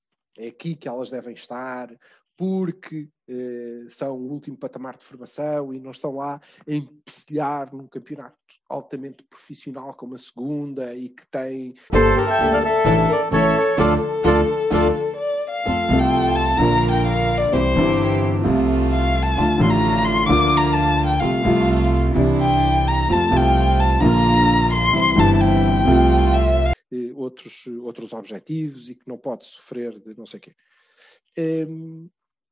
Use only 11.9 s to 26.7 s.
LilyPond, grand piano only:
\new Staff \with { instrumentName = "Grand piano" } { \clef bass \time 4/4 \key d \minor \tempo 4 = 129 <g,, g, g bes d' a'>8 r8 <d, d g bes d' a'>8 r8 <a,, a, e a d' a'>8 r8 <a,, a, e a cis' a'>8 r8 | <d f a>8 r8 <d f a>8 r8 <d f a>8 r4. | \key f \major <f, f a c' a'>8 <c, c f a c' a'>4. <bes,, bes, d f bes f'>2 | <c, c e g e'>8 <g,, g, c e g e'>4. <c, c f a f'>2 |
<d, d f a f'>8 <a,, a, d f a f'>4. <d, d f bes f'>2 | <c, c f a f'>8 <c, c f a f'>4. <c, c e g d'>2 | <f, c f a f'>8 <c, c f a f'>4. <bes,, bes, d f bes f'>2 | <c, c e g e'>8 <g,, g, c e g e'>4. <c, c f a f'>2 | }